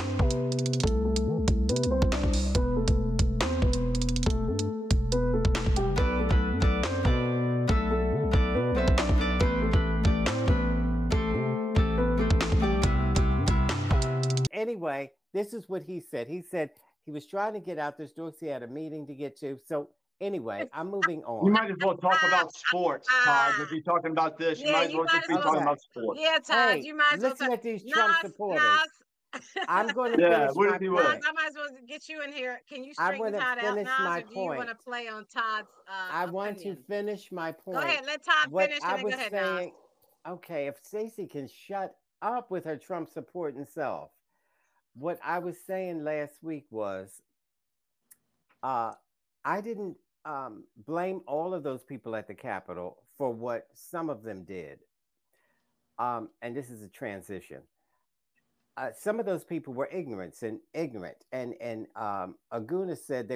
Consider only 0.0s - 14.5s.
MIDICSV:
0, 0, Header, 1, 5, 480
1, 0, Start_track
1, 0, Tempo, 428571
1, 935, Time_signature, 4, 2, 24, 8
1, 16204, End_track
2, 0, Start_track
2, 0, Title_t, "Harp"
2, 0, Program_c, 0, 46
2, 6673, Note_on_c, 0, 59, 103
2, 6691, Note_on_c, 0, 69, 96
2, 6709, Note_on_c, 0, 74, 106
2, 6974, Note_off_c, 0, 59, 0
2, 6983, Note_off_c, 0, 69, 0
2, 6992, Note_off_c, 0, 74, 0
2, 7043, Note_on_c, 0, 59, 72
2, 7061, Note_on_c, 0, 69, 64
2, 7079, Note_on_c, 0, 71, 77
2, 7337, Note_off_c, 0, 59, 0
2, 7346, Note_off_c, 0, 69, 0
2, 7355, Note_off_c, 0, 71, 0
2, 7394, Note_on_c, 0, 59, 74
2, 7412, Note_on_c, 0, 69, 72
2, 7429, Note_on_c, 0, 74, 85
2, 7793, Note_off_c, 0, 59, 0
2, 7802, Note_off_c, 0, 69, 0
2, 7811, Note_off_c, 0, 74, 0
2, 7873, Note_on_c, 0, 59, 73
2, 7891, Note_on_c, 0, 69, 69
2, 7909, Note_on_c, 0, 74, 86
2, 8591, Note_off_c, 0, 59, 0
2, 8596, Note_on_c, 0, 59, 94
2, 8609, Note_off_c, 0, 69, 0
2, 8614, Note_on_c, 0, 69, 89
2, 8632, Note_on_c, 0, 76, 106
2, 9306, Note_off_c, 0, 59, 0
2, 9310, Note_on_c, 0, 59, 79
2, 9324, Note_off_c, 0, 69, 0
2, 9328, Note_on_c, 0, 69, 65
2, 9342, Note_off_c, 0, 74, 0
2, 9346, Note_on_c, 0, 74, 82
2, 9711, Note_off_c, 0, 59, 0
2, 9720, Note_off_c, 0, 69, 0
2, 9729, Note_off_c, 0, 74, 0
2, 9796, Note_on_c, 0, 59, 70
2, 9814, Note_on_c, 0, 69, 62
2, 9827, Note_off_c, 0, 76, 0
2, 9832, Note_on_c, 0, 76, 74
2, 10194, Note_off_c, 0, 59, 0
2, 10203, Note_off_c, 0, 69, 0
2, 10212, Note_off_c, 0, 76, 0
2, 10277, Note_on_c, 0, 59, 78
2, 10294, Note_on_c, 0, 69, 74
2, 10313, Note_on_c, 0, 74, 86
2, 10480, Note_off_c, 0, 59, 0
2, 10489, Note_off_c, 0, 69, 0
2, 10498, Note_off_c, 0, 74, 0
2, 10522, Note_on_c, 0, 57, 97
2, 10540, Note_on_c, 0, 67, 86
2, 10558, Note_on_c, 0, 72, 104
2, 10818, Note_off_c, 0, 57, 0
2, 10827, Note_off_c, 0, 67, 0
2, 10836, Note_off_c, 0, 72, 0
2, 10878, Note_on_c, 0, 57, 64
2, 10896, Note_on_c, 0, 67, 64
2, 10914, Note_on_c, 0, 71, 76
2, 11174, Note_off_c, 0, 57, 0
2, 11183, Note_off_c, 0, 67, 0
2, 11193, Note_off_c, 0, 71, 0
2, 11237, Note_on_c, 0, 57, 70
2, 11255, Note_on_c, 0, 67, 66
2, 11273, Note_on_c, 0, 74, 84
2, 11635, Note_off_c, 0, 57, 0
2, 11644, Note_off_c, 0, 67, 0
2, 11652, Note_off_c, 0, 74, 0
2, 11713, Note_on_c, 0, 57, 73
2, 11731, Note_on_c, 0, 67, 70
2, 11749, Note_on_c, 0, 71, 80
2, 12432, Note_off_c, 0, 57, 0
2, 12437, Note_on_c, 0, 57, 90
2, 12450, Note_off_c, 0, 67, 0
2, 12455, Note_on_c, 0, 67, 99
2, 12473, Note_on_c, 0, 72, 114
2, 12540, Note_off_c, 0, 71, 0
2, 13153, Note_off_c, 0, 57, 0
2, 13157, Note_on_c, 0, 57, 83
2, 13171, Note_off_c, 0, 67, 0
2, 13175, Note_on_c, 0, 67, 74
2, 13194, Note_on_c, 0, 69, 81
2, 13555, Note_off_c, 0, 57, 0
2, 13564, Note_off_c, 0, 67, 0
2, 13573, Note_off_c, 0, 69, 0
2, 13635, Note_on_c, 0, 57, 68
2, 13653, Note_on_c, 0, 67, 64
2, 13666, Note_off_c, 0, 72, 0
2, 13671, Note_on_c, 0, 72, 71
2, 14034, Note_off_c, 0, 57, 0
2, 14042, Note_off_c, 0, 67, 0
2, 14051, Note_off_c, 0, 72, 0
2, 14111, Note_on_c, 0, 57, 78
2, 14129, Note_on_c, 0, 67, 69
2, 14147, Note_on_c, 0, 74, 81
2, 14317, Note_off_c, 0, 57, 0
2, 14326, Note_off_c, 0, 67, 0
2, 14335, Note_off_c, 0, 74, 0
2, 14355, Note_on_c, 0, 48, 99
2, 14374, Note_on_c, 0, 59, 96
2, 14392, Note_on_c, 0, 64, 103
2, 14664, Note_off_c, 0, 59, 0
2, 14673, Note_off_c, 0, 64, 0
2, 14712, Note_off_c, 0, 48, 0
2, 14726, Note_on_c, 0, 48, 79
2, 14744, Note_on_c, 0, 59, 68
2, 14762, Note_on_c, 0, 67, 78
2, 15027, Note_off_c, 0, 59, 0
2, 15036, Note_off_c, 0, 67, 0
2, 15066, Note_off_c, 0, 48, 0
2, 15079, Note_on_c, 0, 48, 75
2, 15097, Note_on_c, 0, 59, 68
2, 15115, Note_on_c, 0, 64, 93
2, 15484, Note_off_c, 0, 59, 0
2, 15494, Note_off_c, 0, 64, 0
2, 15543, Note_off_c, 0, 48, 0
2, 15556, Note_on_c, 0, 48, 72
2, 15575, Note_on_c, 0, 59, 69
2, 15593, Note_on_c, 0, 64, 78
2, 16204, Note_off_c, 0, 48, 0
2, 16204, Note_off_c, 0, 59, 0
2, 16204, Note_off_c, 0, 64, 0
2, 16204, End_track
3, 0, Start_track
3, 0, Title_t, "Grand piano"
3, 0, Program_c, 1, 0
3, 0, Note_on_c, 1, 60, 70
3, 0, Note_on_c, 1, 72, 86
3, 171, Note_off_c, 1, 72, 0
3, 176, Note_off_c, 1, 60, 0
3, 214, Note_on_c, 1, 71, 75
3, 223, Note_on_c, 1, 59, 59
3, 891, Note_off_c, 1, 71, 0
3, 896, Note_off_c, 1, 59, 0
3, 934, Note_on_c, 1, 69, 100
3, 943, Note_on_c, 1, 57, 80
3, 1129, Note_off_c, 1, 69, 0
3, 1134, Note_off_c, 1, 57, 0
3, 1174, Note_on_c, 1, 69, 76
3, 1182, Note_on_c, 1, 57, 63
3, 1851, Note_off_c, 1, 69, 0
3, 1856, Note_off_c, 1, 57, 0
3, 1893, Note_on_c, 1, 71, 78
3, 1902, Note_on_c, 1, 59, 60
3, 2088, Note_off_c, 1, 71, 0
3, 2094, Note_off_c, 1, 59, 0
3, 2136, Note_on_c, 1, 72, 81
3, 2145, Note_on_c, 1, 60, 65
3, 2330, Note_off_c, 1, 72, 0
3, 2335, Note_off_c, 1, 60, 0
3, 2373, Note_on_c, 1, 74, 85
3, 2382, Note_on_c, 1, 62, 68
3, 2568, Note_off_c, 1, 74, 0
3, 2574, Note_off_c, 1, 62, 0
3, 2855, Note_on_c, 1, 71, 102
3, 2864, Note_on_c, 1, 59, 81
3, 3049, Note_off_c, 1, 71, 0
3, 3055, Note_off_c, 1, 59, 0
3, 3095, Note_on_c, 1, 69, 79
3, 3104, Note_on_c, 1, 57, 62
3, 3772, Note_off_c, 1, 69, 0
3, 3776, Note_off_c, 1, 57, 0
3, 3813, Note_on_c, 1, 72, 93
3, 3822, Note_on_c, 1, 60, 70
3, 4008, Note_off_c, 1, 72, 0
3, 4014, Note_off_c, 1, 60, 0
3, 4055, Note_on_c, 1, 71, 68
3, 4064, Note_on_c, 1, 59, 59
3, 4732, Note_off_c, 1, 71, 0
3, 4736, Note_off_c, 1, 59, 0
3, 4773, Note_on_c, 1, 69, 98
3, 4782, Note_on_c, 1, 57, 95
3, 4968, Note_off_c, 1, 69, 0
3, 4974, Note_off_c, 1, 57, 0
3, 5016, Note_on_c, 1, 69, 75
3, 5024, Note_on_c, 1, 57, 63
3, 5692, Note_off_c, 1, 69, 0
3, 5696, Note_off_c, 1, 57, 0
3, 5733, Note_on_c, 1, 71, 88
3, 5742, Note_on_c, 1, 59, 63
3, 5928, Note_off_c, 1, 71, 0
3, 5934, Note_off_c, 1, 59, 0
3, 5973, Note_on_c, 1, 69, 73
3, 5983, Note_on_c, 1, 57, 53
3, 6425, Note_off_c, 1, 69, 0
3, 6430, Note_off_c, 1, 57, 0
3, 6457, Note_on_c, 1, 67, 82
3, 6466, Note_on_c, 1, 55, 64
3, 6650, Note_off_c, 1, 67, 0
3, 6656, Note_off_c, 1, 55, 0
3, 6695, Note_on_c, 1, 71, 114
3, 6705, Note_on_c, 1, 59, 88
3, 6889, Note_off_c, 1, 71, 0
3, 6895, Note_off_c, 1, 59, 0
3, 6935, Note_on_c, 1, 69, 79
3, 6943, Note_on_c, 1, 57, 59
3, 7612, Note_off_c, 1, 69, 0
3, 7616, Note_off_c, 1, 57, 0
3, 7655, Note_on_c, 1, 72, 93
3, 7663, Note_on_c, 1, 60, 62
3, 7849, Note_off_c, 1, 72, 0
3, 7854, Note_off_c, 1, 60, 0
3, 7893, Note_on_c, 1, 71, 65
3, 7902, Note_on_c, 1, 59, 61
3, 8571, Note_off_c, 1, 71, 0
3, 8575, Note_off_c, 1, 59, 0
3, 8612, Note_on_c, 1, 69, 95
3, 8621, Note_on_c, 1, 57, 83
3, 8808, Note_off_c, 1, 69, 0
3, 8813, Note_off_c, 1, 57, 0
3, 8855, Note_on_c, 1, 69, 83
3, 8864, Note_on_c, 1, 57, 62
3, 9531, Note_off_c, 1, 69, 0
3, 9536, Note_off_c, 1, 57, 0
3, 9573, Note_on_c, 1, 71, 78
3, 9582, Note_on_c, 1, 59, 65
3, 9768, Note_off_c, 1, 71, 0
3, 9774, Note_off_c, 1, 59, 0
3, 9814, Note_on_c, 1, 72, 80
3, 9823, Note_on_c, 1, 60, 56
3, 10009, Note_off_c, 1, 72, 0
3, 10014, Note_off_c, 1, 60, 0
3, 10054, Note_on_c, 1, 74, 87
3, 10062, Note_on_c, 1, 62, 66
3, 10249, Note_off_c, 1, 74, 0
3, 10254, Note_off_c, 1, 62, 0
3, 10534, Note_on_c, 1, 71, 108
3, 10543, Note_on_c, 1, 59, 83
3, 10729, Note_off_c, 1, 71, 0
3, 10735, Note_off_c, 1, 59, 0
3, 10775, Note_on_c, 1, 69, 76
3, 10784, Note_on_c, 1, 57, 66
3, 11452, Note_off_c, 1, 69, 0
3, 11457, Note_off_c, 1, 57, 0
3, 11495, Note_on_c, 1, 72, 83
3, 11504, Note_on_c, 1, 60, 70
3, 11690, Note_off_c, 1, 72, 0
3, 11695, Note_off_c, 1, 60, 0
3, 11734, Note_on_c, 1, 71, 67
3, 11743, Note_on_c, 1, 59, 62
3, 12411, Note_off_c, 1, 71, 0
3, 12416, Note_off_c, 1, 59, 0
3, 12454, Note_on_c, 1, 69, 106
3, 12463, Note_on_c, 1, 57, 89
3, 12649, Note_off_c, 1, 69, 0
3, 12654, Note_off_c, 1, 57, 0
3, 12696, Note_on_c, 1, 69, 76
3, 12705, Note_on_c, 1, 57, 60
3, 13372, Note_off_c, 1, 69, 0
3, 13377, Note_off_c, 1, 57, 0
3, 13414, Note_on_c, 1, 71, 85
3, 13423, Note_on_c, 1, 59, 73
3, 13609, Note_off_c, 1, 71, 0
3, 13615, Note_off_c, 1, 59, 0
3, 13654, Note_on_c, 1, 69, 72
3, 13663, Note_on_c, 1, 57, 59
3, 14106, Note_off_c, 1, 69, 0
3, 14110, Note_off_c, 1, 57, 0
3, 14135, Note_on_c, 1, 67, 87
3, 14144, Note_on_c, 1, 55, 64
3, 14330, Note_off_c, 1, 67, 0
3, 14335, Note_off_c, 1, 55, 0
3, 16204, End_track
4, 0, Start_track
4, 0, Title_t, "808-style bass"
4, 0, Program_c, 2, 38
4, 0, Note_on_c, 2, 43, 105
4, 203, Note_off_c, 2, 43, 0
4, 215, Note_on_c, 2, 48, 102
4, 906, Note_off_c, 2, 48, 0
4, 935, Note_on_c, 2, 36, 105
4, 1415, Note_on_c, 2, 52, 104
4, 1432, Note_off_c, 2, 36, 0
4, 1542, Note_on_c, 2, 36, 103
4, 1559, Note_off_c, 2, 52, 0
4, 1649, Note_off_c, 2, 36, 0
4, 1655, Note_on_c, 2, 36, 108
4, 1894, Note_on_c, 2, 48, 99
4, 1911, Note_off_c, 2, 36, 0
4, 2078, Note_on_c, 2, 36, 99
4, 2095, Note_off_c, 2, 48, 0
4, 2253, Note_off_c, 2, 36, 0
4, 2262, Note_on_c, 2, 36, 105
4, 2492, Note_off_c, 2, 36, 0
4, 2502, Note_on_c, 2, 36, 106
4, 2841, Note_off_c, 2, 36, 0
4, 2855, Note_on_c, 2, 28, 107
4, 3207, Note_off_c, 2, 28, 0
4, 3222, Note_on_c, 2, 28, 107
4, 3561, Note_off_c, 2, 28, 0
4, 3575, Note_on_c, 2, 28, 106
4, 3815, Note_on_c, 2, 40, 101
4, 3831, Note_off_c, 2, 28, 0
4, 4043, Note_off_c, 2, 40, 0
4, 4055, Note_on_c, 2, 28, 107
4, 4746, Note_off_c, 2, 28, 0
4, 4775, Note_on_c, 2, 28, 106
4, 5015, Note_on_c, 2, 43, 98
4, 5032, Note_off_c, 2, 28, 0
4, 5243, Note_off_c, 2, 43, 0
4, 5495, Note_on_c, 2, 28, 100
4, 6078, Note_off_c, 2, 28, 0
4, 6102, Note_on_c, 2, 28, 99
4, 6332, Note_off_c, 2, 28, 0
4, 6343, Note_on_c, 2, 28, 107
4, 6582, Note_on_c, 2, 30, 98
4, 6599, Note_off_c, 2, 28, 0
4, 6689, Note_off_c, 2, 30, 0
4, 6695, Note_on_c, 2, 35, 112
4, 7047, Note_off_c, 2, 35, 0
4, 7062, Note_on_c, 2, 35, 109
4, 7302, Note_on_c, 2, 42, 101
4, 7319, Note_off_c, 2, 35, 0
4, 7409, Note_off_c, 2, 42, 0
4, 7415, Note_on_c, 2, 35, 105
4, 7654, Note_on_c, 2, 42, 103
4, 7671, Note_off_c, 2, 35, 0
4, 7882, Note_off_c, 2, 42, 0
4, 7895, Note_on_c, 2, 47, 102
4, 8586, Note_off_c, 2, 47, 0
4, 8615, Note_on_c, 2, 35, 103
4, 9094, Note_on_c, 2, 50, 101
4, 9111, Note_off_c, 2, 35, 0
4, 9221, Note_on_c, 2, 35, 104
4, 9238, Note_off_c, 2, 50, 0
4, 9329, Note_off_c, 2, 35, 0
4, 9335, Note_on_c, 2, 35, 102
4, 9574, Note_on_c, 2, 47, 99
4, 9591, Note_off_c, 2, 35, 0
4, 9758, Note_on_c, 2, 35, 97
4, 9774, Note_off_c, 2, 47, 0
4, 9933, Note_off_c, 2, 35, 0
4, 9942, Note_on_c, 2, 35, 101
4, 10172, Note_off_c, 2, 35, 0
4, 10182, Note_on_c, 2, 35, 109
4, 10521, Note_off_c, 2, 35, 0
4, 10535, Note_on_c, 2, 33, 109
4, 10887, Note_off_c, 2, 33, 0
4, 10903, Note_on_c, 2, 33, 107
4, 11241, Note_off_c, 2, 33, 0
4, 11255, Note_on_c, 2, 33, 107
4, 11495, Note_on_c, 2, 45, 105
4, 11512, Note_off_c, 2, 33, 0
4, 11723, Note_off_c, 2, 45, 0
4, 11735, Note_on_c, 2, 33, 108
4, 12426, Note_off_c, 2, 33, 0
4, 12455, Note_on_c, 2, 33, 105
4, 12694, Note_on_c, 2, 48, 96
4, 12711, Note_off_c, 2, 33, 0
4, 12923, Note_off_c, 2, 48, 0
4, 13174, Note_on_c, 2, 33, 102
4, 13758, Note_off_c, 2, 33, 0
4, 13782, Note_on_c, 2, 33, 104
4, 14012, Note_off_c, 2, 33, 0
4, 14022, Note_on_c, 2, 33, 110
4, 14261, Note_on_c, 2, 35, 98
4, 14278, Note_off_c, 2, 33, 0
4, 14369, Note_off_c, 2, 35, 0
4, 14375, Note_on_c, 2, 36, 109
4, 14727, Note_off_c, 2, 36, 0
4, 14742, Note_on_c, 2, 36, 108
4, 14982, Note_on_c, 2, 43, 106
4, 14998, Note_off_c, 2, 36, 0
4, 15089, Note_off_c, 2, 43, 0
4, 15095, Note_on_c, 2, 36, 105
4, 15334, Note_on_c, 2, 43, 98
4, 15351, Note_off_c, 2, 36, 0
4, 15563, Note_off_c, 2, 43, 0
4, 15575, Note_on_c, 2, 48, 105
4, 16204, Note_off_c, 2, 48, 0
4, 16204, End_track
5, 0, Start_track
5, 0, Title_t, "Drums"
5, 215, Note_on_c, 9, 36, 98
5, 327, Note_off_c, 9, 36, 0
5, 342, Note_on_c, 9, 42, 77
5, 454, Note_off_c, 9, 42, 0
5, 582, Note_on_c, 9, 42, 44
5, 657, Note_off_c, 9, 42, 0
5, 657, Note_on_c, 9, 42, 51
5, 737, Note_off_c, 9, 42, 0
5, 737, Note_on_c, 9, 42, 58
5, 822, Note_off_c, 9, 42, 0
5, 822, Note_on_c, 9, 42, 62
5, 897, Note_off_c, 9, 42, 0
5, 897, Note_on_c, 9, 42, 68
5, 935, Note_on_c, 9, 36, 117
5, 977, Note_off_c, 9, 42, 0
5, 977, Note_on_c, 9, 42, 74
5, 1047, Note_off_c, 9, 36, 0
5, 1089, Note_off_c, 9, 42, 0
5, 1302, Note_on_c, 9, 42, 76
5, 1414, Note_off_c, 9, 42, 0
5, 1655, Note_on_c, 9, 36, 91
5, 1655, Note_on_c, 9, 42, 76
5, 1767, Note_off_c, 9, 36, 0
5, 1767, Note_off_c, 9, 42, 0
5, 1895, Note_on_c, 9, 42, 59
5, 1975, Note_off_c, 9, 42, 0
5, 1975, Note_on_c, 9, 42, 59
5, 2055, Note_off_c, 9, 42, 0
5, 2055, Note_on_c, 9, 42, 61
5, 2167, Note_off_c, 9, 42, 0
5, 2262, Note_on_c, 9, 36, 99
5, 2374, Note_off_c, 9, 36, 0
5, 2375, Note_on_c, 9, 38, 112
5, 2375, Note_on_c, 9, 42, 73
5, 2384, Note_on_c, 9, 39, 88
5, 2487, Note_off_c, 9, 38, 0
5, 2487, Note_off_c, 9, 42, 0
5, 2496, Note_off_c, 9, 39, 0
5, 2502, Note_on_c, 9, 36, 92
5, 2614, Note_off_c, 9, 36, 0
5, 2614, Note_on_c, 9, 46, 57
5, 2726, Note_off_c, 9, 46, 0
5, 2855, Note_on_c, 9, 36, 114
5, 2855, Note_on_c, 9, 42, 78
5, 2967, Note_off_c, 9, 36, 0
5, 2967, Note_off_c, 9, 42, 0
5, 3222, Note_on_c, 9, 36, 95
5, 3222, Note_on_c, 9, 42, 75
5, 3334, Note_off_c, 9, 36, 0
5, 3334, Note_off_c, 9, 42, 0
5, 3575, Note_on_c, 9, 36, 95
5, 3575, Note_on_c, 9, 42, 75
5, 3687, Note_off_c, 9, 36, 0
5, 3687, Note_off_c, 9, 42, 0
5, 3815, Note_on_c, 9, 38, 113
5, 3815, Note_on_c, 9, 42, 75
5, 3824, Note_on_c, 9, 39, 89
5, 3927, Note_off_c, 9, 38, 0
5, 3927, Note_off_c, 9, 42, 0
5, 3936, Note_off_c, 9, 39, 0
5, 4055, Note_on_c, 9, 36, 94
5, 4167, Note_off_c, 9, 36, 0
5, 4182, Note_on_c, 9, 42, 79
5, 4294, Note_off_c, 9, 42, 0
5, 4422, Note_on_c, 9, 42, 46
5, 4497, Note_off_c, 9, 42, 0
5, 4497, Note_on_c, 9, 42, 53
5, 4577, Note_off_c, 9, 42, 0
5, 4577, Note_on_c, 9, 42, 60
5, 4662, Note_off_c, 9, 42, 0
5, 4662, Note_on_c, 9, 42, 61
5, 4737, Note_off_c, 9, 42, 0
5, 4737, Note_on_c, 9, 42, 66
5, 4775, Note_on_c, 9, 36, 114
5, 4817, Note_off_c, 9, 42, 0
5, 4817, Note_on_c, 9, 42, 73
5, 4887, Note_off_c, 9, 36, 0
5, 4929, Note_off_c, 9, 42, 0
5, 5142, Note_on_c, 9, 42, 73
5, 5254, Note_off_c, 9, 42, 0
5, 5495, Note_on_c, 9, 36, 94
5, 5495, Note_on_c, 9, 42, 76
5, 5607, Note_off_c, 9, 36, 0
5, 5607, Note_off_c, 9, 42, 0
5, 5735, Note_on_c, 9, 42, 70
5, 5847, Note_off_c, 9, 42, 0
5, 6102, Note_on_c, 9, 36, 96
5, 6214, Note_off_c, 9, 36, 0
5, 6215, Note_on_c, 9, 38, 111
5, 6215, Note_on_c, 9, 42, 75
5, 6224, Note_on_c, 9, 39, 88
5, 6327, Note_off_c, 9, 38, 0
5, 6327, Note_off_c, 9, 42, 0
5, 6336, Note_off_c, 9, 39, 0
5, 6342, Note_on_c, 9, 36, 96
5, 6454, Note_off_c, 9, 36, 0
5, 6455, Note_on_c, 9, 42, 77
5, 6567, Note_off_c, 9, 42, 0
5, 6695, Note_on_c, 9, 36, 114
5, 6807, Note_off_c, 9, 36, 0
5, 7062, Note_on_c, 9, 36, 93
5, 7174, Note_off_c, 9, 36, 0
5, 7415, Note_on_c, 9, 36, 93
5, 7527, Note_off_c, 9, 36, 0
5, 7655, Note_on_c, 9, 38, 110
5, 7663, Note_on_c, 9, 39, 91
5, 7767, Note_off_c, 9, 38, 0
5, 7775, Note_off_c, 9, 39, 0
5, 7895, Note_on_c, 9, 36, 97
5, 8007, Note_off_c, 9, 36, 0
5, 8614, Note_on_c, 9, 36, 115
5, 8726, Note_off_c, 9, 36, 0
5, 9335, Note_on_c, 9, 36, 96
5, 9447, Note_off_c, 9, 36, 0
5, 9942, Note_on_c, 9, 36, 102
5, 10054, Note_off_c, 9, 36, 0
5, 10056, Note_on_c, 9, 38, 110
5, 10065, Note_on_c, 9, 39, 91
5, 10168, Note_off_c, 9, 38, 0
5, 10177, Note_off_c, 9, 39, 0
5, 10182, Note_on_c, 9, 36, 95
5, 10294, Note_off_c, 9, 36, 0
5, 10535, Note_on_c, 9, 36, 112
5, 10647, Note_off_c, 9, 36, 0
5, 10903, Note_on_c, 9, 36, 92
5, 11015, Note_off_c, 9, 36, 0
5, 11255, Note_on_c, 9, 36, 93
5, 11367, Note_off_c, 9, 36, 0
5, 11495, Note_on_c, 9, 38, 113
5, 11504, Note_on_c, 9, 39, 89
5, 11607, Note_off_c, 9, 38, 0
5, 11616, Note_off_c, 9, 39, 0
5, 11735, Note_on_c, 9, 36, 97
5, 11847, Note_off_c, 9, 36, 0
5, 12455, Note_on_c, 9, 36, 116
5, 12567, Note_off_c, 9, 36, 0
5, 13175, Note_on_c, 9, 36, 92
5, 13287, Note_off_c, 9, 36, 0
5, 13782, Note_on_c, 9, 36, 99
5, 13894, Note_off_c, 9, 36, 0
5, 13895, Note_on_c, 9, 38, 110
5, 13904, Note_on_c, 9, 39, 91
5, 14007, Note_off_c, 9, 38, 0
5, 14016, Note_off_c, 9, 39, 0
5, 14022, Note_on_c, 9, 36, 94
5, 14134, Note_off_c, 9, 36, 0
5, 14374, Note_on_c, 9, 42, 77
5, 14375, Note_on_c, 9, 36, 115
5, 14486, Note_off_c, 9, 42, 0
5, 14487, Note_off_c, 9, 36, 0
5, 14742, Note_on_c, 9, 36, 92
5, 14742, Note_on_c, 9, 42, 75
5, 14854, Note_off_c, 9, 36, 0
5, 14854, Note_off_c, 9, 42, 0
5, 15094, Note_on_c, 9, 42, 73
5, 15095, Note_on_c, 9, 36, 92
5, 15206, Note_off_c, 9, 42, 0
5, 15207, Note_off_c, 9, 36, 0
5, 15334, Note_on_c, 9, 38, 112
5, 15334, Note_on_c, 9, 42, 76
5, 15343, Note_on_c, 9, 39, 89
5, 15446, Note_off_c, 9, 38, 0
5, 15446, Note_off_c, 9, 42, 0
5, 15455, Note_off_c, 9, 39, 0
5, 15575, Note_on_c, 9, 36, 96
5, 15687, Note_off_c, 9, 36, 0
5, 15702, Note_on_c, 9, 42, 78
5, 15814, Note_off_c, 9, 42, 0
5, 15942, Note_on_c, 9, 42, 46
5, 16018, Note_off_c, 9, 42, 0
5, 16018, Note_on_c, 9, 42, 53
5, 16097, Note_off_c, 9, 42, 0
5, 16097, Note_on_c, 9, 42, 58
5, 16204, Note_off_c, 9, 42, 0
5, 16204, End_track
0, 0, End_of_file